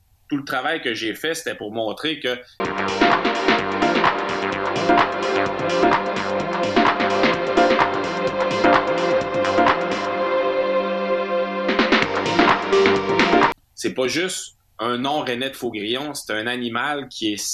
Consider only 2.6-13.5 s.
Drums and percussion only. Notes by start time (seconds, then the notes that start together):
2.65 kick, closed hi-hat
2.78 clap, closed hi-hat
2.88 kick, open hi-hat
3.01 snare
3.11 kick, clap, closed hi-hat
3.25 snare, closed hi-hat
3.35 open hi-hat
3.48 snare, closed hi-hat
3.58 kick, closed hi-hat
3.72 closed hi-hat
3.82 open hi-hat
3.95 snare, closed hi-hat
4.05 kick, clap, closed hi-hat
4.18 clap, closed hi-hat
4.29 kick, open hi-hat
4.42 closed hi-hat
4.52 kick, closed hi-hat
4.65 clap, closed hi-hat
4.76 mid tom, open hi-hat
4.89 closed hi-hat
4.99 kick, clap, closed hi-hat
5.12 closed hi-hat
5.23 open hi-hat
5.36 closed hi-hat
5.46 kick, closed hi-hat
5.59 closed hi-hat, mid tom
5.69 open hi-hat
5.83 closed hi-hat
5.93 kick, clap, closed hi-hat
6.06 closed hi-hat
6.16 kick, snare, open hi-hat
6.30 closed hi-hat
6.40 kick, closed hi-hat
6.53 clap, closed hi-hat
6.63 kick, mid tom, open hi-hat
6.76 snare, closed hi-hat
6.87 kick, clap, closed hi-hat
7.00 snare, closed hi-hat
7.10 open hi-hat
7.23 snare, closed hi-hat
7.34 kick, closed hi-hat
7.47 closed hi-hat
7.57 open hi-hat
7.70 snare, closed hi-hat
7.80 kick, clap, closed hi-hat
7.94 clap, closed hi-hat, mid tom
8.04 kick, open hi-hat
8.17 closed hi-hat
8.27 kick, closed hi-hat
8.40 clap, closed hi-hat
8.51 mid tom, open hi-hat
8.64 closed hi-hat
8.74 kick, clap, closed hi-hat
8.87 closed hi-hat
8.98 open hi-hat
9.11 closed hi-hat
9.21 kick, closed hi-hat
9.34 closed hi-hat, mid tom
9.45 open hi-hat
9.58 closed hi-hat
9.68 kick, clap, closed hi-hat
9.81 closed hi-hat
9.91 kick, snare, open hi-hat
10.05 closed hi-hat
11.69 snare
11.79 snare
11.92 snare
12.02 finger snap, kick, closed hi-hat, ride
12.15 clap, closed hi-hat
12.26 mid tom, open hi-hat, ride
12.39 snare, closed hi-hat
12.49 kick, clap, closed hi-hat, ride
12.62 closed hi-hat
12.73 open hi-hat, ride
12.86 finger snap, snare, closed hi-hat
12.96 kick, closed hi-hat, ride
13.09 closed hi-hat, mid tom
13.19 finger snap, snare, open hi-hat, ride
13.33 closed hi-hat
13.43 kick, clap, closed hi-hat, ride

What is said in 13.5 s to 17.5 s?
c'est pas juste un non-rennais de faugrillon, c'est un animal qui,